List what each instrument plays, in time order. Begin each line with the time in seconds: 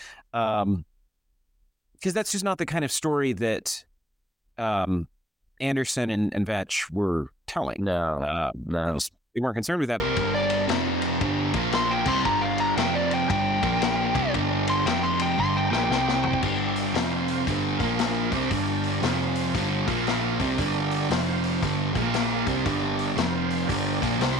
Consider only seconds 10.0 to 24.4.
Already playing: picked electric bass C2, distorted electric guitar C3 G3, tonewheel organ A#3 D4 G4 A#4, electric slide guitar A#4
10.00 distorted electric guitar C4
10.16 picked electric bass G1, distorted electric guitar G2 D3 G3, kick, ride
10.35 electric slide guitar D5
10.50 ride
10.67 picked electric bass F1, distorted electric guitar F2 C3 F3, tonewheel organ F3 C4 F4 C5, snare, ride
11.02 ride
11.21 picked electric bass G1, distorted electric guitar G2 D3 G3, kick, ride
11.54 picked electric bass A#1, distorted electric guitar A#2 F3 A#3, tonewheel organ A#3 F4 A#4 F5, kick, ride
11.72 electric slide guitar C6, snare, ride
11.91 electric slide guitar G5
12.06 picked electric bass C2, distorted electric guitar C3 G3 C4, tonewheel organ D4 G4 A#4 D5, electric slide guitar C6, kick, crash
12.25 picked electric bass G1, distorted electric guitar G2 D3 G3, electric slide guitar A#5, kick
12.42 electric slide guitar F5
12.58 electric slide guitar A#5, ride
12.76 picked electric bass F1, distorted electric guitar F2 C3 F3, tonewheel organ C4 F4 C5 F5, electric slide guitar G5, snare, ride
12.95 electric slide guitar D5
13.11 electric slide guitar G5, ride
13.29 picked electric bass G1, distorted electric guitar G2 D3 G3, electric slide guitar G5, kick, ride
13.62 picked electric bass A#1, distorted electric guitar A#2 F3 A#3, tonewheel organ A#3 F4 A#4 F5, kick, ride
13.82 snare, ride
14.15 picked electric bass C2, distorted electric guitar C3 G3 C4, tonewheel organ D4 G4 A#4 D5, kick, ride
14.33 picked electric bass G1, distorted electric guitar G2 D3 G3, kick, ride
14.68 electric slide guitar C6, ride
14.86 picked electric bass F1, distorted electric guitar F2 C3 F3, tonewheel organ C4 F4 C5 F5, electric slide guitar G5, snare, ride
15.03 electric slide guitar C6
15.20 electric slide guitar G5, ride
15.38 picked electric bass G1, distorted electric guitar G2 D3 G3, tonewheel organ D4 G4 A#4 D5, electric slide guitar C6, kick
15.57 electric slide guitar G5
15.70 picked electric bass A#1, distorted electric guitar A#2 F3 A#3, electric slide guitar G5, snare
15.90 picked electric bass C2, distorted electric guitar C3 G3 C4, tonewheel organ C4 G4 C5 G5, snare
16.08 snare
16.23 floor tom
16.33 kick
16.42 picked electric bass G1, distorted electric guitar G2 D3 G3, tonewheel organ D4 G4 A#4 D5, kick, crash
16.76 open hi-hat
16.94 picked electric bass F1, distorted electric guitar F2 C3 F3, tonewheel organ C4 F4 C5 F5, snare, open hi-hat
17.28 open hi-hat
17.47 picked electric bass G1, distorted electric guitar G2 D3 G3, kick, open hi-hat
17.77 picked electric bass A#1, distorted electric guitar A#2 F3 A#3, tonewheel organ A#3 F4 A#4 F5, kick, open hi-hat
17.99 snare, open hi-hat
18.30 picked electric bass C2, distorted electric guitar C3 G3 C4, tonewheel organ D4 G4 A#4 D5, kick, open hi-hat
18.50 picked electric bass G1, distorted electric guitar G2 D3 G3, kick, open hi-hat
18.84 open hi-hat
19.02 picked electric bass F1, distorted electric guitar F2 C3 F3, tonewheel organ C4 F4 C5 F5, snare, open hi-hat
19.35 open hi-hat
19.54 picked electric bass G1, distorted electric guitar G2 D3 G3, kick, open hi-hat
19.86 picked electric bass A#1, distorted electric guitar A#2 F3 A#3, tonewheel organ A#3 F4 A#4 F5, kick, open hi-hat
20.07 snare, open hi-hat
20.39 picked electric bass C2, distorted electric guitar C3 G3 C4, tonewheel organ D4 G4 A#4 D5, kick, open hi-hat
20.58 picked electric bass G1, distorted electric guitar G2 D3 G3, kick, open hi-hat
20.91 open hi-hat
21.10 picked electric bass F1, distorted electric guitar F2 C3 F3, tonewheel organ C4 F4 C5 F5, snare, open hi-hat
21.44 open hi-hat
21.62 picked electric bass G1, distorted electric guitar G2 D3 G3, kick, open hi-hat
21.94 picked electric bass A#1, distorted electric guitar A#2 F3 A#3, tonewheel organ A#3 F4 A#4 F5, kick, open hi-hat
22.14 snare, open hi-hat
22.46 picked electric bass C2, distorted electric guitar C3 G3 C4, tonewheel organ D4 G4 A#4 D5, kick, open hi-hat
22.65 picked electric bass G1, distorted electric guitar G2 D3 G3, kick, open hi-hat
22.99 open hi-hat
23.15 picked electric bass F1, distorted electric guitar F2 C3 F3, tonewheel organ C4 F4 C5 F5, snare, open hi-hat
23.50 open hi-hat
23.68 picked electric bass G1, distorted electric guitar G2 D3 G3, tonewheel organ D4 G4 A#4 D5, kick, open hi-hat
24.02 picked electric bass A#1, distorted electric guitar A#2 F3 A#3, kick, open hi-hat
24.19 picked electric bass C2, distorted electric guitar C3 G3 C4, tonewheel organ C4 G4 C5 G5, snare, open hi-hat